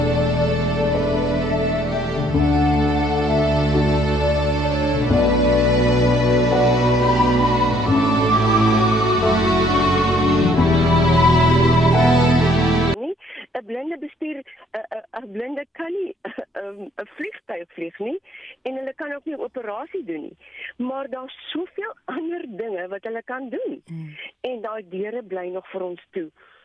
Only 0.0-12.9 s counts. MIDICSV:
0, 0, Header, 1, 9, 480
1, 0, Start_track
1, 0, Tempo, 928793
1, 1211, Time_signature, 6, 3, 24, 8
1, 3606, Tempo, 899550
1, 5526, Tempo, 918836
1, 6762, End_track
2, 0, Start_track
2, 0, Title_t, "Flute section"
2, 0, Program_c, 0, 73
2, 0, Note_on_c, 0, 74, 62
2, 237, Note_off_c, 0, 74, 0
2, 243, Note_on_c, 0, 74, 55
2, 481, Note_off_c, 0, 74, 0
2, 487, Note_on_c, 0, 76, 67
2, 1083, Note_off_c, 0, 76, 0
2, 1212, Note_on_c, 0, 78, 71
2, 1684, Note_off_c, 0, 78, 0
2, 1696, Note_on_c, 0, 76, 58
2, 1931, Note_off_c, 0, 76, 0
2, 1937, Note_on_c, 0, 74, 63
2, 2401, Note_on_c, 0, 73, 65
2, 2403, Note_off_c, 0, 74, 0
2, 2637, Note_off_c, 0, 73, 0
2, 2640, Note_on_c, 0, 74, 67
2, 3117, Note_off_c, 0, 74, 0
2, 3130, Note_on_c, 0, 74, 66
2, 3367, Note_off_c, 0, 74, 0
2, 3368, Note_on_c, 0, 83, 85
2, 4079, Note_on_c, 0, 86, 96
2, 4085, Note_off_c, 0, 83, 0
2, 4785, Note_off_c, 0, 86, 0
2, 4806, Note_on_c, 0, 85, 91
2, 5387, Note_off_c, 0, 85, 0
2, 5525, Note_on_c, 0, 83, 96
2, 6228, Note_off_c, 0, 83, 0
2, 6235, Note_on_c, 0, 78, 77
2, 6479, Note_off_c, 0, 78, 0
2, 6762, End_track
3, 0, Start_track
3, 0, Title_t, "Grand piano"
3, 0, Program_c, 1, 0
3, 0, Control_c, 1, 64, 127
3, 0, Note_on_c, 1, 40, 44
3, 489, Note_on_c, 1, 69, 35
3, 490, Note_on_c, 1, 74, 37
3, 1190, Note_off_c, 1, 69, 0
3, 1191, Note_off_c, 1, 40, 0
3, 1191, Note_off_c, 1, 74, 0
3, 1209, Note_on_c, 1, 38, 44
3, 1219, Control_c, 1, 64, 0
3, 1313, Control_c, 1, 64, 127
3, 1932, Note_on_c, 1, 66, 37
3, 1933, Note_on_c, 1, 62, 40
3, 2614, Note_off_c, 1, 38, 0
3, 2616, Note_off_c, 1, 66, 0
3, 2617, Note_off_c, 1, 62, 0
3, 2635, Note_on_c, 1, 35, 48
3, 2644, Control_c, 1, 64, 0
3, 2734, Control_c, 1, 64, 127
3, 3370, Note_on_c, 1, 78, 41
3, 3372, Note_on_c, 1, 74, 46
3, 4064, Note_off_c, 1, 35, 0
3, 4065, Note_off_c, 1, 78, 0
3, 4066, Note_off_c, 1, 74, 0
3, 4086, Note_on_c, 1, 33, 55
3, 4094, Control_c, 1, 64, 0
3, 4176, Control_c, 1, 64, 127
3, 4782, Note_off_c, 1, 33, 0
3, 4803, Note_on_c, 1, 69, 45
3, 4806, Note_on_c, 1, 76, 52
3, 5503, Note_off_c, 1, 69, 0
3, 5504, Note_off_c, 1, 76, 0
3, 5526, Note_on_c, 1, 40, 61
3, 5534, Control_c, 1, 64, 0
3, 5617, Control_c, 1, 64, 127
3, 6241, Note_on_c, 1, 78, 49
3, 6244, Note_on_c, 1, 76, 56
3, 6762, Note_off_c, 1, 40, 0
3, 6762, Note_off_c, 1, 76, 0
3, 6762, Note_off_c, 1, 78, 0
3, 6762, End_track
4, 0, Start_track
4, 0, Title_t, "Violin section"
4, 0, Program_c, 2, 48
4, 0, Note_on_c, 2, 69, 53
4, 487, Note_on_c, 2, 71, 49
4, 489, Note_off_c, 2, 69, 0
4, 724, Note_on_c, 2, 69, 47
4, 728, Note_off_c, 2, 71, 0
4, 966, Note_off_c, 2, 69, 0
4, 971, Note_on_c, 2, 67, 49
4, 1207, Note_off_c, 2, 67, 0
4, 1209, Note_on_c, 2, 69, 61
4, 2614, Note_off_c, 2, 69, 0
4, 2640, Note_on_c, 2, 71, 63
4, 3371, Note_off_c, 2, 71, 0
4, 3371, Note_on_c, 2, 66, 59
4, 3607, Note_off_c, 2, 66, 0
4, 3607, Note_on_c, 2, 67, 61
4, 3842, Note_off_c, 2, 67, 0
4, 3846, Note_on_c, 2, 66, 54
4, 4081, Note_off_c, 2, 66, 0
4, 4083, Note_on_c, 2, 69, 64
4, 4323, Note_off_c, 2, 69, 0
4, 4323, Note_on_c, 2, 67, 61
4, 4563, Note_off_c, 2, 67, 0
4, 4564, Note_on_c, 2, 66, 66
4, 5521, Note_on_c, 2, 64, 73
4, 5525, Note_off_c, 2, 66, 0
4, 6240, Note_on_c, 2, 69, 77
4, 6241, Note_off_c, 2, 64, 0
4, 6477, Note_off_c, 2, 69, 0
4, 6486, Note_on_c, 2, 67, 63
4, 6721, Note_on_c, 2, 64, 67
4, 6725, Note_off_c, 2, 67, 0
4, 6762, Note_off_c, 2, 64, 0
4, 6762, End_track
5, 0, Start_track
5, 0, Title_t, "Violin section"
5, 0, Program_c, 3, 48
5, 0, Note_on_c, 3, 69, 42
5, 1188, Note_off_c, 3, 69, 0
5, 1211, Note_on_c, 3, 69, 47
5, 2615, Note_off_c, 3, 69, 0
5, 2634, Note_on_c, 3, 71, 53
5, 4085, Note_off_c, 3, 71, 0
5, 4085, Note_on_c, 3, 66, 55
5, 4782, Note_off_c, 3, 66, 0
5, 4804, Note_on_c, 3, 64, 64
5, 5044, Note_off_c, 3, 64, 0
5, 5045, Note_on_c, 3, 62, 59
5, 5275, Note_off_c, 3, 62, 0
5, 5281, Note_on_c, 3, 62, 65
5, 5518, Note_off_c, 3, 62, 0
5, 5526, Note_on_c, 3, 64, 65
5, 6762, Note_off_c, 3, 64, 0
5, 6762, End_track
6, 0, Start_track
6, 0, Title_t, "Viola section"
6, 0, Program_c, 4, 48
6, 0, Note_on_c, 4, 57, 44
6, 0, Note_on_c, 4, 62, 43
6, 1189, Note_off_c, 4, 57, 0
6, 1190, Note_off_c, 4, 62, 0
6, 1212, Note_on_c, 4, 57, 47
6, 1213, Note_on_c, 4, 62, 47
6, 4065, Note_off_c, 4, 57, 0
6, 4066, Note_off_c, 4, 62, 0
6, 4084, Note_on_c, 4, 62, 58
6, 4086, Note_on_c, 4, 57, 61
6, 4307, Note_off_c, 4, 62, 0
6, 4323, Note_on_c, 4, 64, 64
6, 4563, Note_off_c, 4, 64, 0
6, 4565, Note_on_c, 4, 66, 58
6, 5503, Note_off_c, 4, 57, 0
6, 5524, Note_on_c, 4, 64, 67
6, 5525, Note_off_c, 4, 66, 0
6, 5525, Note_on_c, 4, 55, 68
6, 5758, Note_off_c, 4, 55, 0
6, 5762, Note_on_c, 4, 54, 67
6, 6001, Note_on_c, 4, 55, 64
6, 6002, Note_off_c, 4, 54, 0
6, 6228, Note_off_c, 4, 64, 0
6, 6240, Note_on_c, 4, 59, 67
6, 6240, Note_on_c, 4, 64, 63
6, 6242, Note_off_c, 4, 55, 0
6, 6477, Note_off_c, 4, 59, 0
6, 6481, Note_on_c, 4, 57, 70
6, 6716, Note_on_c, 4, 55, 69
6, 6718, Note_off_c, 4, 57, 0
6, 6762, Note_off_c, 4, 55, 0
6, 6762, Note_off_c, 4, 64, 0
6, 6762, End_track
7, 0, Start_track
7, 0, Title_t, "Harp"
7, 0, Program_c, 5, 46
7, 0, Note_on_c, 5, 52, 40
7, 0, Note_on_c, 5, 57, 33
7, 0, Note_on_c, 5, 69, 33
7, 1118, Note_on_c, 5, 50, 43
7, 1136, Note_off_c, 5, 57, 0
7, 1142, Note_on_c, 5, 57, 37
7, 1183, Note_off_c, 5, 52, 0
7, 1734, Note_off_c, 5, 69, 0
7, 2546, Note_on_c, 5, 47, 47
7, 2570, Note_on_c, 5, 62, 40
7, 2593, Note_on_c, 5, 78, 40
7, 2608, Note_off_c, 5, 50, 0
7, 2616, Note_on_c, 5, 74, 40
7, 2621, Note_off_c, 5, 57, 0
7, 3996, Note_on_c, 5, 45, 50
7, 4019, Note_on_c, 5, 57, 44
7, 4043, Note_on_c, 5, 69, 44
7, 4059, Note_off_c, 5, 47, 0
7, 4068, Note_on_c, 5, 76, 44
7, 4083, Note_off_c, 5, 78, 0
7, 4617, Note_off_c, 5, 62, 0
7, 4665, Note_off_c, 5, 74, 0
7, 5433, Note_on_c, 5, 40, 57
7, 5456, Note_on_c, 5, 55, 48
7, 5480, Note_on_c, 5, 64, 47
7, 5498, Note_off_c, 5, 76, 0
7, 5499, Note_off_c, 5, 45, 0
7, 5504, Note_on_c, 5, 76, 47
7, 5510, Note_off_c, 5, 57, 0
7, 5522, Note_off_c, 5, 69, 0
7, 6762, Note_off_c, 5, 40, 0
7, 6762, Note_off_c, 5, 55, 0
7, 6762, Note_off_c, 5, 64, 0
7, 6762, Note_off_c, 5, 76, 0
7, 6762, End_track
8, 0, Start_track
8, 0, Title_t, "Cello section"
8, 0, Program_c, 6, 48
8, 0, Note_on_c, 6, 40, 49
8, 1189, Note_off_c, 6, 40, 0
8, 1213, Note_on_c, 6, 38, 47
8, 2637, Note_off_c, 6, 38, 0
8, 2638, Note_on_c, 6, 47, 56
8, 4066, Note_off_c, 6, 47, 0
8, 4090, Note_on_c, 6, 45, 61
8, 4784, Note_off_c, 6, 45, 0
8, 4806, Note_on_c, 6, 42, 58
8, 5511, Note_off_c, 6, 42, 0
8, 5524, Note_on_c, 6, 40, 67
8, 6762, Note_off_c, 6, 40, 0
8, 6762, End_track
9, 0, Start_track
9, 0, Title_t, "Double bass section"
9, 0, Program_c, 7, 48
9, 0, Note_on_c, 7, 28, 48
9, 1190, Note_off_c, 7, 28, 0
9, 1211, Note_on_c, 7, 38, 51
9, 2634, Note_on_c, 7, 35, 52
9, 2636, Note_off_c, 7, 38, 0
9, 4064, Note_off_c, 7, 35, 0
9, 4089, Note_on_c, 7, 33, 61
9, 4783, Note_off_c, 7, 33, 0
9, 4806, Note_on_c, 7, 30, 56
9, 5511, Note_off_c, 7, 30, 0
9, 5525, Note_on_c, 7, 28, 68
9, 6762, Note_off_c, 7, 28, 0
9, 6762, End_track
0, 0, End_of_file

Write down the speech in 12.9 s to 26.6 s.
nie. 'n Blinde bestuur 'n 'n blinde kan nie 'n 'n vliegtuig vlieg nie en hulle kan ook nie 'n operasie doen nie. Maar daar's soveel ander dinge wat hulle kan doen. Hmm. En daai deure bly nog vir ons toe.